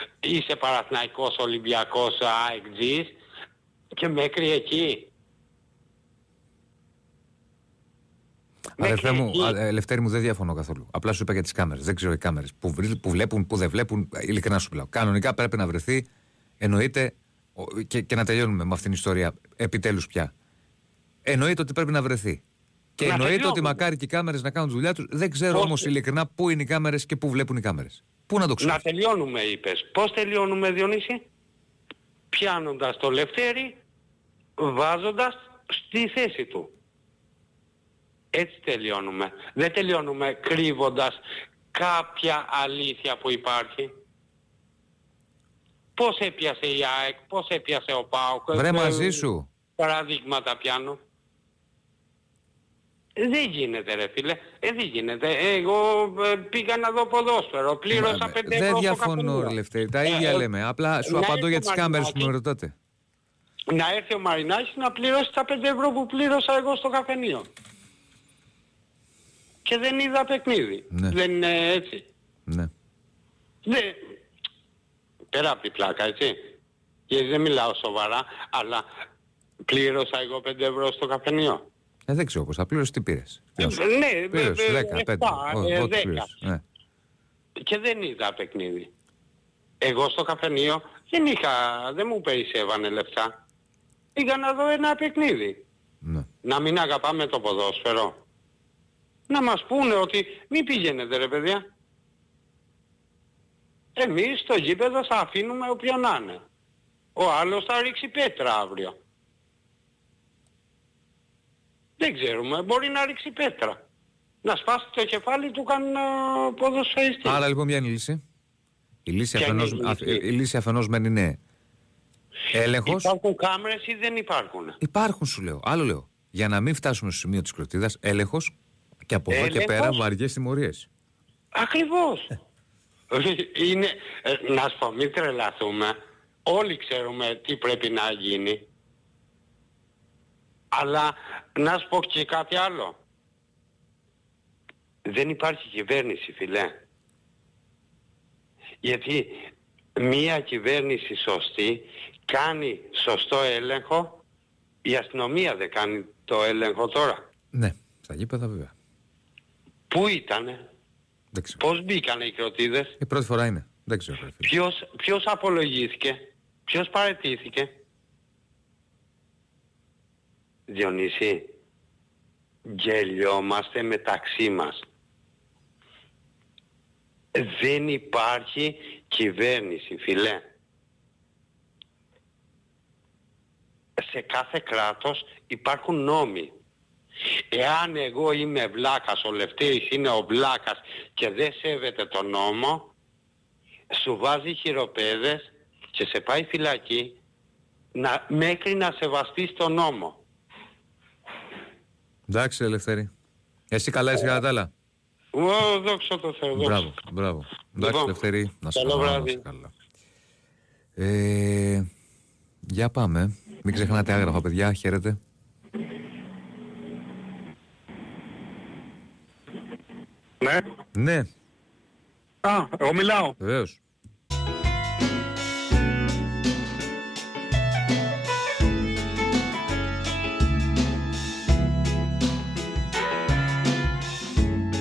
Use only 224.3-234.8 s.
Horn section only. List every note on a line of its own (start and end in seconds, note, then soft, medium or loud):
224.30 225.69 F4 medium
224.30 225.69 B4 medium
224.30 225.69 E5 medium
224.30 225.69 B5 medium
225.71 231.44 A4 medium
225.71 228.57 B4 medium
225.71 228.57 C#5 medium
225.71 231.44 A5 medium
228.60 231.46 G#4 medium
228.60 231.46 E5 medium
228.60 231.46 G#5 medium
231.48 234.20 B4 medium
231.48 234.20 E5 medium
231.48 234.20 G#5 medium
231.48 234.20 B5 medium
234.37 234.80 A4 medium
234.37 234.80 E5 medium
234.37 234.80 G#5 medium
234.37 234.80 A5 medium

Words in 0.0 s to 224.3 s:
Είσαι Παραθυναϊκός Ολυμπιακός AXG's και μέχρι εκεί. Αδερφέ μου, α, ε, Λευτέρη μου, δεν διαφωνώ καθόλου. Απλά σου είπα για τις κάμερες. Δεν ξέρω οι κάμερες που, βρει- που βλέπουν, που δεν βλέπουν. ε, Ειλικρινά σου μιλάω. Κανονικά πρέπει να βρεθεί. Εννοείται. ο- Και, και να τελειώνουμε με αυτήν την ιστορία. Επιτέλους πια. Εννοείται ότι πρέπει να βρεθεί. Και Να εννοείται ότι τελειώνουμε. μακάρι και οι κάμερες να κάνουν τη δουλειά τους. Δεν ξέρω Πώς- όμως ειλικρινά πού είναι οι κάμερες και πού βλέπουν οι κάμερες. Πού να το ξέρω. Να τελειώνουμε είπες. Πώς τελειώνουμε Διονύση; Πιάνοντας το Λευτέρι, βάζοντας στη θέση του. Έτσι τελειώνουμε. Δεν τελειώνουμε κρύβοντας κάποια αλήθεια που υπάρχει. Πώς έπιασε η ΑΕΚ, πώς έπιασε ο ΠΑΟΚ. Βρε ε, μαζί σου. Παραδείγματα πιάνω. Ε, Δεν γίνεται ρε φίλε, ε, δεν γίνεται. Εγώ ε, πήγα να δω ποδόσφαιρο, πλήρωσα 5 ευρώ Δεν στο διαφωνώ, καφενείο. ρε Λευτέρη. Τα Ε, ίδια ε, λέμε. Απλά σου να απαντώ έρθει για ο τι κάμερες που Μαρινάκης, με ρωτάτε. Να έρθει ο Μαρινάκης να πληρώσει τα 5 ευρώ που πλήρωσα εγώ στο καφενείο. Και δεν είδα παιχνίδι. Ναι. Δεν είναι έτσι. Ναι. Δεν... Πέρα από την πλάκα, έτσι. Γιατί δεν μιλάω σοβαρά, αλλά πλήρωσα εγώ 5 ευρώ στο καφενείο. Ε, δεν ξέρω πώς θα πλήρωσε, τι πήρες; ναι, Πλήρωσε ε, 10, 5. εφτά, ε, Ό,τι 10. πλήρωσε. Ναι. και δεν είδα παιχνίδι. Εγώ στο καφενείο δεν είχα, δεν μου περισσεύανε λεφτά. Πήγα να δω ένα παιχνίδι. Ναι. Να μην αγαπάμε το ποδόσφαιρο. Να μας πούνε ότι μην πηγαίνετε ρε παιδιά. Εμείς στο γήπεδο θα αφήνουμε όποιον να είναι. Ο άλλος θα ρίξει πέτρα αύριο. Δεν ξέρουμε. Μπορεί να ρίξει πέτρα. Να σπάσει το κεφάλι του κανένα ποδοσφαιριστή. Άρα λοιπόν ποια είναι η λύση; Η λύση, Ποια αφενός, είναι η λύση; αφ- η λύση αφενός μεν είναι έλεγχος; Υπάρχουν κάμερες ή δεν υπάρχουν; Υπάρχουν σου λέω. Άλλο λέω. Για να μην φτάσουμε στο σημείο της κροτίδας, έλεγχος και από εδώ και Έλεγχος; πέρα βαριές τιμωρίες. Ακριβώς. Είναι, ε, να σου πω, μην τρελαθούμε. Όλοι ξέρουμε τι πρέπει να γίνει. Αλλά να σου πω και κάτι άλλο. Δεν υπάρχει κυβέρνηση, φιλέ. Γιατί μία κυβέρνηση σωστή κάνει σωστό έλεγχο, η αστυνομία δεν κάνει το έλεγχο τώρα. Ναι, στα γήπεδα βέβαια. Πού ήτανε, Δεν ξέρω. πώς μπήκανε οι κροτίδες, Η πρώτη φορά είναι. Δεν ξέρω. ρε φίλε. ποιος, ποιος απολογήθηκε, ποιος παρετήθηκε; Διονύση, γελιόμαστε μεταξύ μας. Δεν υπάρχει κυβέρνηση, φιλέ. Σε κάθε κράτος υπάρχουν νόμοι. Εάν εγώ είμαι βλάκας, ο Λευτέρης είναι ο βλάκας και δεν σέβεται τον νόμο, σου βάζει χειροπέδες και σε πάει φυλακή να, μέχρι να σεβαστείς τον νόμο. Εντάξει, Ελευθέρη. Εσύ καλά, εσύ κατά τα άλλα; Ω, δόξα τω Θεώ, δόξα. Μπράβο, μπράβο. Εντάξει, Λοιπόν, Ελευθερή. Να σε καλό καλά, να βράδυ. είσαι καλά. Ε, για πάμε. Μην ξεχνάτε άγραφα, παιδιά. Χαίρετε. Ναι. Ναι, Α, εγώ μιλάω. βεβαίως.